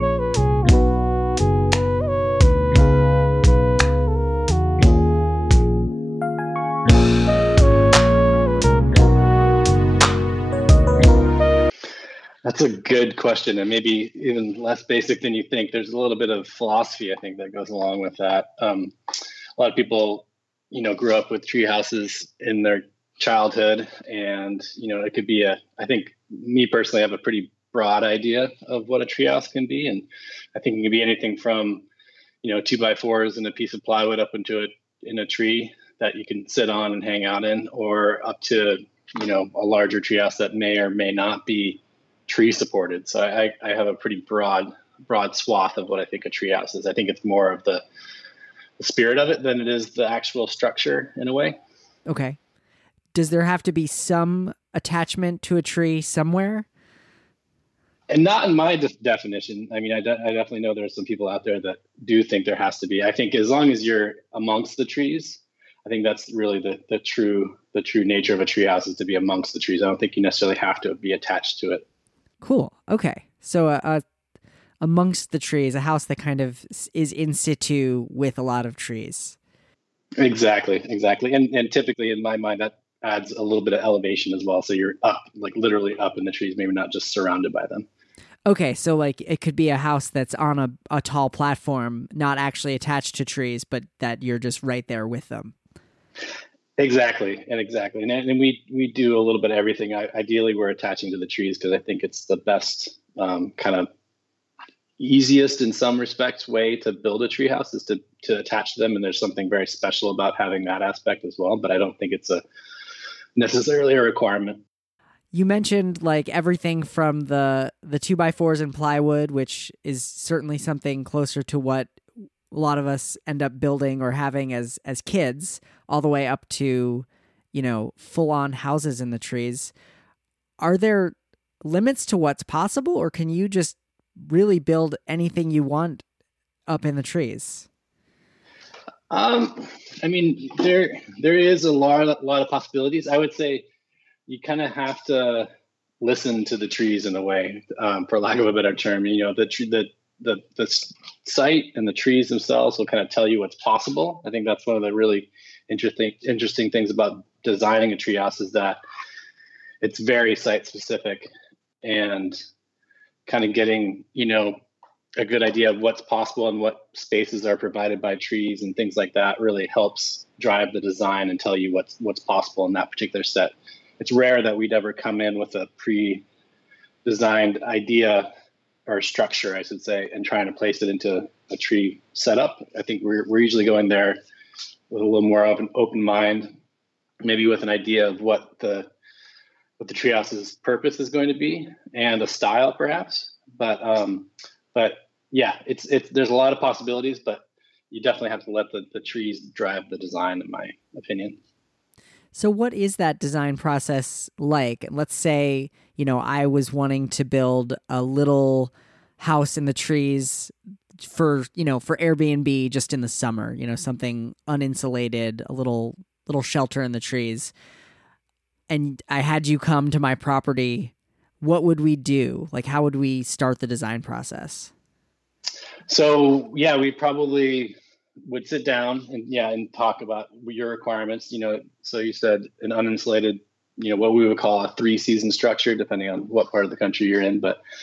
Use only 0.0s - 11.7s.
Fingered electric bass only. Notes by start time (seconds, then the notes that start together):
Already playing: A#1
0.37 C2
0.70 B1
1.40 F#1
2.42 D2
2.77 C#2
3.45 B1
3.80 C#2
4.49 E2
4.83 D#2
5.52 A#1
6.90 A#1
7.58 G#1
7.95 A#1
8.64 C2
8.98 B1
9.67 F#1
10.70 D2
11.04 C#2